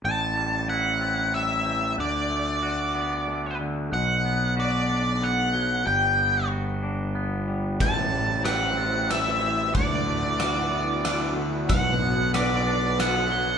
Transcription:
<<
  \new Staff \with { instrumentName = "Glockenspiel" } { \time 3/4 \key a \dorian \tempo 4 = 93 g'''4 b'''8 a'''4 g'''8 | fis'''4 fis'''4 fis'''4 | fis'''4 b'''8 a'''4 g''''8 | fis'''4 fis'''4 fis'''4 |
g'''4 b'''8 a'''4 g'''8 | fis'''4 fis'''4 fis'''4 | fis'''4 b'''8 a'''4 g''''8 | }
  \new Staff \with { instrumentName = "Lead electric guitar" } { \time 3/4 \key a \dorian a''4 fis''4 e''4 | d''2~ d''8 r8 | fis''4 d''4 fis''4 | g''4 r2 |
a''4 fis''4 e''4 | d''2~ d''8 r8 | fis''4 d''4 fis''4 | }
  \new Staff \with { instrumentName = "Analog synth pad" } { \time 3/4 \key a \dorian << { r2. | r2. | r2. | r2. |
<a g' c''>2. | d2. | b'2. | } \\ { r2. | r2. | r2. | r2. |
<e' b'>2. | <d' fis'>2.~ | <d' fis'>2. | } >> }
  \new Staff \with { instrumentName = "Clean electric guitar" } { \time 3/4 \key a \dorian a,8 g8 e'8 c'8 g8 e8 | d8 a8 fis'8 b8 a8 d8 | b,8 b8 fis'8 d'8 b8 fis8 | g8 b8 fis'8 d'8 b8 g8 |
a,8 g8 g'8 c'8 g8 e8 | d8 a8 fis'8 b8 a8 d8 | b,8 b8 fis'8 d'8 b8 fis8 | }
  \new Staff \with { instrumentName = "Fingered electric bass" } { \clef bass \time 3/4 \key a \dorian a,,2. | d,2. | b,,2. | g,,2. |
a,,2. | d,2. | b,,2. | }
  \new DrumStaff \with { instrumentName = "Drums" } \drummode { \time 3/4 r4 r4 r4 | r4 r4 r4 | r4 r4 r4 | r4 r4 r4 |
<bd cymr>4 <cymr ss>4 <cymr ss>4 | <bd cymr>4 <cymr ss>4 <cymr ss>4 | <bd cymr>4 <cymr ss>4 <cymr ss>4 | }
>>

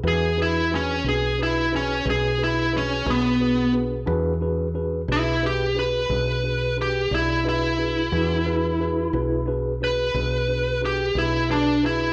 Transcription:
<<
  \new Staff \with { instrumentName = "Tine electric piano" } { \time 12/8 \key e \mixolydian \tempo 4. = 59 <d' fis' gis' b'>8 <d' fis' gis' b'>8 <d' fis' gis' b'>8 <d' fis' gis' b'>8 <d' fis' gis' b'>8 <d' fis' gis' b'>8 <d' fis' gis' b'>8 <d' fis' gis' b'>8 <d' fis' gis' b'>8 <d' fis' gis' b'>8 <d' fis' gis' b'>8 <d' fis' gis' b'>8 | <d' fis' gis' b'>8 <d' fis' gis' b'>8 <d' fis' gis' b'>8 <d' fis' gis' b'>8 <d' fis' gis' b'>8 <d' fis' gis' b'>8 <d' fis' gis' b'>8 <d' fis' gis' b'>8 <d' fis' gis' b'>8 <d' fis' gis' d''>8 <d' fis' gis' b'>8 <d' fis' gis' b'>8 | <d' fis' gis' b'>8 <d' fis' gis' b'>8 <d' fis' gis' b'>8 <d' fis' gis' b'>8 <d' fis' gis' b'>8 <d' fis' gis' b'>8 <d' fis' gis' b'>8 <d' fis' gis' b'>8 <d' fis' gis' b'>8 <d' fis' gis' b'>8 <d' fis' gis' b'>8 <d' fis' gis' b'>8 | }
  \new Staff \with { instrumentName = "Lead electric guitar" } { \time 12/8 \key e \mixolydian gis'8 e'8 cis'8 gis'8 e'8 cis'8 gis'8 e'8 cis'8 b4 r8 | r4. e'8 g'8 b'4. g'8 e'8 e'4~ | e'2 r8 b'4. g'8 e'8 d'8 e'8 | }
  \new Staff \with { instrumentName = "Fretless electric bass" } { \clef bass \time 12/8 \key e \mixolydian e,4. b,,4. b,,4. b,,4. | e,4. b,,4. b,,4. b,,4. | e,4. b,,4. b,,4. b,,4. | }
>>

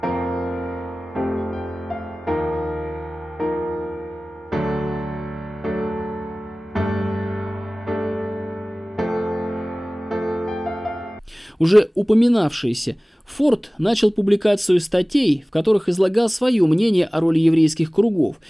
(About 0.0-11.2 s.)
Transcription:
<<
  \new Staff \with { instrumentName = "Upright piano" } { \time 6/8 \key f \mixolydian \tempo 4. = 54 r2 g''8 f''8 | r2. | r2. | r2. |
r2 g''16 f''16 f''8 | }
  \new Staff \with { instrumentName = "Upright piano" } { \time 6/8 \key f \mixolydian << { <f bes c' bes'>4. <f a c' g'>4. | <f bes ees' bes'>4. <f bes ees' bes'>4. | <fis a d' a'>4. <fis a d' a'>4. | <g a d' a'>4. <g a d' a'>4. |
<f a c' a'>4. <f a c' a'>4. | } \\ { <f,, f,>4. <f,, f,>4. | ees,2. | <d, d>2. | <g,, g,>2. |
<f,, f,>2. | } >> }
>>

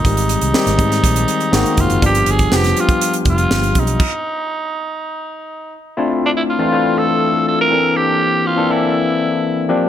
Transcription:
<<
  \new Staff \with { instrumentName = "Tenor saxophone" } { \time 4/4 \key g \phrygian \tempo 4 = 121 ees'2.~ ees'8 f'8 | g'8 aes'8 g'8 f'4 f'4 ees'8~ | ees'2.~ ees'8 r8 | \key bes \lydian r8 d'16 e'16 f'4 a'4 a'16 bes'8. |
g'4 f'8 e'2 r8 | }
  \new Staff \with { instrumentName = "Tine electric piano" } { \time 4/4 \key g \phrygian <ees g aes c' g'>8. r16 <ees g aes c' g'>4.~ <ees g aes c' g'>16 r16 <ees aes bes c' ges'>8. r16 | <f g b d' f' g'>8. r16 <f g b d' g'>4.~ <f g b d' g'>16 r4 r16 | r1 | \key bes \lydian <a c' d' e' f'>4 r16 <e a c' d' f'>16 <a c' d' e' f'>4.~ <a c' d' e' f'>16 r16 <e bes c' d' a'>8~ |
<e bes c' d' a'>4 r16 <e bes c' d' a'>16 <e bes c' d' a'>4.~ <e bes c' d' a'>16 r16 <f bes c' d' g'>8 | }
  \new Staff \with { instrumentName = "Fingered electric bass" } { \clef bass \time 4/4 \key g \phrygian aes,,8. c,16 r16 aes,,16 aes,8 bes,,8 r8 aes,,16 r16 ges,,16 ges,,16 | g,,8 g,,8 f,,8 r4 f,,8 g,,8 b,,8 | r1 | \key bes \lydian r1 |
r1 | }
  \new DrumStaff \with { instrumentName = "Drums" } \drummode { \time 4/4 <hh bd>16 hh16 hh16 hh16 sn16 <hh sn>16 <hh bd>16 <hh sn>16 <hh bd>16 hh16 hh16 hh16 sn16 hh16 <hh bd>16 hh16 | <hh bd>16 hh16 hh16 <hh bd>16 sn16 <hh sn>16 hh16 <hh bd>16 hh16 hh16 <hh bd>16 hh16 sn16 hh16 <hh bd>16 hh16 | <cymc bd>4 r4 r4 r4 | r4 r4 r4 r4 |
r4 r4 r4 r4 | }
>>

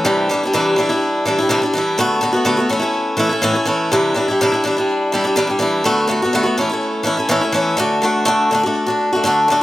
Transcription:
\new Staff \with { instrumentName = "Steel-string acoustic guitar" } { \time 4/4 \key d \major \tempo 4 = 124 <c e g d' e'>8 <e g d' e'>16 <g d' e'>16 <c e g d' e'>8 <e g d' e'>16 <g d' e'>8. <e g d' e'>16 <g d' e'>16 <c e g d' e'>16 <g d' e'>16 <e g d' e'>8 | <d a b fis'>8 <d a b fis'>16 <a b fis'>16 <d a b fis'>16 <a b fis'>16 <e a cis' e'>16 <a cis' e'>8. <e a cis' e'>16 <a cis' e'>16 <a, e a cis' e'>16 <a cis' e'>16 <e a cis' e'>8 | <c e g d' e'>8 <e g d' e'>16 <g d' e'>16 <c e g d' e'>16 <g d' e'>16 <e g d' e'>16 <g d' e'>8. <e g d' e'>16 <g d' e'>16 <c e g d' e'>16 <g d' e'>16 <e g d' e'>8 | <d a b fis'>8 <d a b fis'>16 <a b fis'>16 <d a b fis'>16 <a b fis'>16 <e a cis' e'>16 <a cis' e'>8. <e a cis' e'>16 <a cis' e'>16 <a, e a cis' e'>16 <a cis' e'>16 <e a cis' e'>8 |
<d a d' fis'>8 <d a d' fis'>8 <d a d' fis'>8 <d a d' fis'>16 <a d' fis'>8 <a d' fis'>8 <a d' fis'>16 <d a d' fis'>8 <d a d' fis'>16 r16 | }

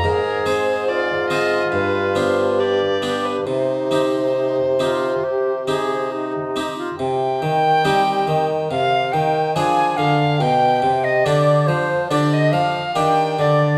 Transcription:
<<
  \new Staff \with { instrumentName = "Flute" } { \time 4/4 \key c \minor \tempo 4 = 70 aes'4 f'2 g'4 | ees'4 ees'8 f'8 g'8 aes'8 ees'8. f'16 | g''2 f''8 g''8 aes''8 f''8 | g''8. ees''16 d''8 c''8 d''16 ees''16 f''8 g''8 d''8 | }
  \new Staff \with { instrumentName = "Violin" } { \time 4/4 \key c \minor bes'8 c''8 d''8 ees''8 b'8 c''8 d''8. b'16 | c''2. r4 | g''2 f''8 g''8 aes''8 f''8 | g''8. ees''16 d''8 c''8 d''16 ees''16 f''8 g''8 d''8 | }
  \new Staff \with { instrumentName = "Harpsichord" } { \time 4/4 \key c \minor r8 <c' aes' c''>4 <c' aes' c''>8 r8 <b d' g'>4 <b d' g'>8 | r8 <c' ees' g'>4 <c' ees' g'>8 r8 <c' ees' g'>4 <c' ees' g'>8 | r4 <c' ees' g'>4 r4 <d' aes' d''>4 | r4 <d' g' d''>4 <d' g' d''>4 <d' g' d''>4 | }
  \new Staff \with { instrumentName = "Harpsichord" } { \clef bass \time 4/4 \key c \minor aes,2 g,2 | c2.~ c8 r8 | c8 ees8 g8 ees8 c8 ees8 f8 d8 | b,8 c8 d8 f8 d8 f8 ees8 d8 | }
  \new Staff \with { instrumentName = "Bassoon" } { \clef bass \time 4/4 \key c \minor aes,2 g,2 | c2.~ c8 r8 | c8 ees8 g8 ees8 c8 ees8 f8 d8 | b,8 c8 d8 f8 d8 f8 ees8 d8 | }
>>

